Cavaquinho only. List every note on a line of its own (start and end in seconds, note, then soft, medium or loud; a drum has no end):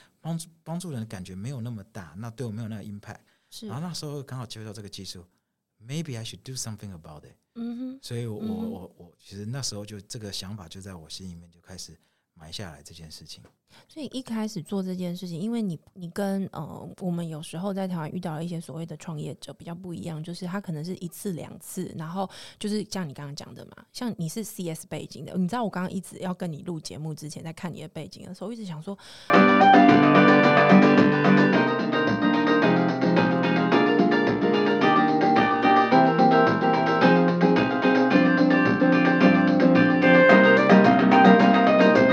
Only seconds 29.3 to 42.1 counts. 29.33 29.46 D4 soft
29.33 29.46 G4 medium
29.33 29.46 B4 medium
29.33 29.46 D5 medium
29.47 29.59 G4 medium
29.47 29.59 B4 medium
29.47 29.60 D5 medium
29.60 muted cavaquinho stroke soft
29.73 29.87 G4 medium
29.73 29.87 B4 medium
29.73 29.86 D5 medium
29.88 30.13 D4 medium
29.88 30.14 G4 medium
29.88 30.15 B4 medium
29.88 30.15 D5 medium
30.14 30.27 D4 medium
30.14 30.28 G4 medium
30.14 30.27 B4 medium
30.14 30.26 D5 medium
30.28 30.42 G4 medium
30.28 30.41 B4 medium
30.28 30.41 D5 medium
30.43 30.56 D4 medium
30.43 30.56 G4 soft
30.43 30.56 B4 medium
30.43 30.56 D5 medium
30.57 30.69 G4 medium
30.57 30.69 B4 medium
30.57 30.70 D5 medium
30.70 muted cavaquinho stroke soft
30.82 31.10 G4 medium
30.82 31.10 B4 medium
30.82 31.09 D5 medium
31.12 31.23 G4 medium
31.12 31.24 B4 medium
31.12 31.24 D5 medium
31.24 31.37 D4 soft
31.24 31.37 G4 medium
31.24 31.37 B4 soft
31.24 31.36 D5 soft
31.37 31.51 G4 medium
31.37 31.51 B4 medium
31.37 31.50 D5 medium
31.53 31.65 D#4 medium
31.53 31.66 A#4 medium
31.53 31.66 C5 medium
31.53 31.66 D#5 medium
31.67 31.79 A#4 soft
31.67 31.79 C5 soft
31.67 31.79 D#5 soft
31.80 muted cavaquinho stroke soft
31.92 32.20 A#4 soft
31.92 32.20 C5 soft
31.92 32.19 D#5 medium
32.22 32.33 A#4 soft
32.22 32.33 C5 soft
32.22 32.34 D#5 soft
32.33 32.46 D#4 soft
32.33 32.47 A#4 soft
32.33 32.46 C5 soft
32.33 32.45 D#5 soft
32.46 32.61 A#4 soft
32.46 32.60 C5 medium
32.46 32.60 D#5 medium
32.62 32.74 D#4 medium
32.62 32.75 G#4 medium
32.62 32.75 C5 medium
32.62 32.75 F5 medium
32.76 32.88 G#4 soft
32.76 32.88 C5 soft
32.76 32.88 F5 soft
32.89 muted cavaquinho stroke soft
33.16 33.29 D#4 medium
33.16 33.29 G#4 medium
33.16 33.30 C5 medium
33.16 33.30 F5 medium
33.31 33.43 G#4 soft
33.31 33.43 C5 soft
33.31 33.43 F5 soft
33.43 33.56 D#4 medium
33.43 33.57 G#4 medium
33.43 33.56 C5 medium
33.43 33.55 F5 medium
33.56 33.70 G#4 soft
33.56 33.70 C5 soft
33.56 33.70 F5 soft
33.72 33.84 G#4 medium
33.72 33.85 A#4 medium
33.72 33.85 D5 medium
33.72 33.85 F5 medium
33.86 33.98 A#4 soft
33.86 33.98 D5 soft
33.86 33.98 F5 soft
33.99 muted cavaquinho stroke soft
34.11 34.39 A#4 soft
34.11 34.38 D5 medium
34.11 34.39 F5 medium
34.41 34.53 A#4 soft
34.41 34.53 D5 soft
34.41 34.53 F5 soft
34.53 34.66 G#4 soft
34.53 34.66 A#4 soft
34.53 34.64 D5 soft
34.53 34.65 F5 soft
34.65 34.80 A#4 soft
34.65 34.79 D5 medium
34.65 34.80 F5 medium
34.81 34.94 D4 medium
34.81 34.94 G4 medium
34.81 34.94 D5 medium
34.81 34.95 D#5 medium
34.95 35.08 G4 soft
34.95 35.08 D5 soft
34.95 35.08 D#5 soft
35.09 muted cavaquinho stroke soft
35.35 35.49 D4 medium
35.35 35.49 G4 medium
35.35 35.49 D5 medium
35.35 35.49 D#5 medium
35.50 35.62 G4 soft
35.50 35.63 D5 soft
35.50 35.62 D#5 soft
35.62 35.76 D4 medium
35.62 35.76 G4 medium
35.62 35.74 D5 medium
35.62 35.75 D#5 medium
35.75 35.90 G4 soft
35.75 35.89 D5 soft
35.75 35.90 D#5 soft
35.91 36.04 E4 medium
35.91 36.04 A#4 medium
35.91 36.04 C5 medium
35.91 36.04 E5 medium
36.05 36.17 A#4 soft
36.05 36.18 C5 soft
36.05 36.18 E5 medium
36.18 muted cavaquinho stroke soft
36.31 36.59 A#4 soft
36.31 36.59 C5 medium
36.31 36.58 E5 medium
36.61 36.73 A#4 soft
36.61 36.73 C5 soft
36.61 36.73 E5 soft
36.73 36.86 E4 soft
36.73 36.86 A#4 soft
36.73 36.85 C5 soft
36.73 36.85 E5 soft
36.86 37.00 A#4 soft
36.86 37.00 C5 medium
36.86 36.99 E5 medium
37.01 37.14 D#4 medium
37.01 37.14 G#4 medium
37.01 37.14 C5 medium
37.01 37.14 F5 medium
37.16 37.28 G#4 soft
37.16 37.28 C5 soft
37.16 37.28 F5 soft
37.28 muted cavaquinho stroke soft
37.56 37.69 D#4 medium
37.56 37.69 G#4 medium
37.56 37.69 C5 medium
37.56 37.69 F5 medium
37.70 37.82 G#4 soft
37.70 37.82 C5 soft
37.70 37.83 F5 soft
37.82 37.96 D#4 medium
37.82 37.96 G#4 medium
37.82 37.95 C5 medium
37.82 37.94 F5 medium
37.96 38.10 G#4 soft
37.96 38.10 C5 soft
37.96 38.09 F5 soft
38.10 38.23 F4 medium
38.10 38.24 G4 medium
38.10 38.24 C5 medium
38.10 38.24 D5 medium
38.25 38.37 G4 soft
38.25 38.37 C5 soft
38.25 38.38 D5 soft
38.38 muted cavaquinho stroke soft
38.50 38.79 G4 soft
38.50 38.78 C5 medium
38.50 38.78 D5 medium
38.80 38.92 G4 soft
38.80 38.92 C5 soft
38.80 38.93 D5 soft
38.92 39.06 F4 soft
38.92 39.05 G4 soft
38.92 39.05 C5 medium
38.92 39.03 D5 soft
39.05 39.20 G4 soft
39.05 39.19 C5 medium
39.05 39.19 D5 medium
39.20 39.33 F4 medium
39.20 39.34 G4 medium
39.20 39.34 C5 medium
39.20 39.33 D5 medium
39.34 39.46 G4 soft
39.34 39.47 C5 soft
39.34 39.47 D5 soft
39.47 muted cavaquinho stroke soft
39.75 39.88 F4 medium
39.75 39.88 G4 medium
39.75 39.88 C5 medium
39.75 39.88 D5 medium
39.90 40.01 G4 soft
39.90 40.01 C5 soft
39.90 40.02 D5 soft
40.01 40.15 F4 medium
40.01 40.15 G4 medium
40.01 40.14 C5 medium
40.01 40.13 D5 medium
40.14 40.29 G4 soft
40.14 40.29 C5 soft
40.14 40.28 D5 soft
40.30 40.43 D#4 soft
40.30 40.43 A#4 soft
40.30 40.43 C5 soft
40.30 40.42 D#5 soft
40.43 40.56 A#4 medium
40.43 40.56 C5 medium
40.43 40.56 D#5 medium
40.56 muted cavaquinho stroke soft
40.69 40.84 A#4 medium
40.69 40.84 C5 medium
40.69 40.83 D#5 medium
40.85 41.10 D#4 medium
40.85 41.11 A#4 soft
40.85 41.11 C5 medium
40.85 41.12 D#5 medium
41.11 41.25 D#4 medium
41.11 41.25 A#4 medium
41.11 41.24 C5 medium
41.11 41.23 D#5 medium
41.24 41.39 A#4 medium
41.24 41.39 C5 medium
41.24 41.38 D#5 medium
41.39 41.53 D#4 soft
41.39 41.53 A#4 medium
41.39 41.53 C5 medium
41.39 41.52 D#5 medium
41.53 41.65 A#4 medium
41.53 41.66 C5 medium
41.53 41.66 D#5 medium
41.67 muted cavaquinho stroke soft
41.78 42.07 A#4 medium
41.78 42.07 C5 medium
41.78 42.06 D#5 medium
42.09 42.12 D#5 medium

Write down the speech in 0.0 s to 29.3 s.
帮助帮助人的感觉没有那么大，那对我没有那个 impact。是，然后那时候刚好接触到这个技术，maybe I should do something about it。嗯哼，所以我我我其实那时候就这个想法就在我心里面就开始。埋下来这件事情，所以一开始做这件事情，因为你你跟呃，我们有时候在台湾遇到了一些所谓的创业者比较不一样，就是他可能是一次两次，然后 就是像你刚刚讲的嘛，像你是 CS 背景的，你知道我刚刚一直要跟你录节目之前，在看你的背景的时候，我一直想说，